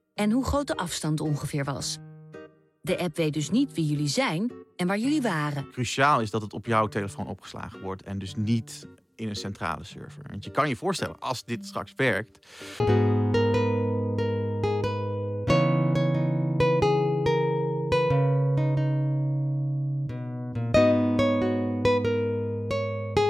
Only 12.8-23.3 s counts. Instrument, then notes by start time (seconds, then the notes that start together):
nylon-string guitar
Already playing: G#4
12.87 G#2 B3 D#4 F#4
13.34 A#4
13.54 B4
14.19 A#4
14.64 G#4
14.84 B4
15.47 C#3 E3 B3 D#4 C#5
15.95 C#5
16.15 D#4
16.60 B4
16.82 G#4
17.26 A#4
17.92 B4
18.10 C#3
18.57 D#4
18.77 D#4
20.09 B2
20.55 A#2
20.74 G#2 B3 D#4 F#4 D#5
21.19 C#5
21.42 F#4
21.85 B4
22.05 A#4
22.71 C#5
23.17 G#4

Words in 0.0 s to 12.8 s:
en hoe groot de afstand ongeveer was. De app weet dus niet wie jullie zijn en waar jullie waren. Cruciaal is dat het op jouw telefoon opgeslagen wordt en dus niet in een centrale server. Want je kan je voorstellen, als dit straks werkt,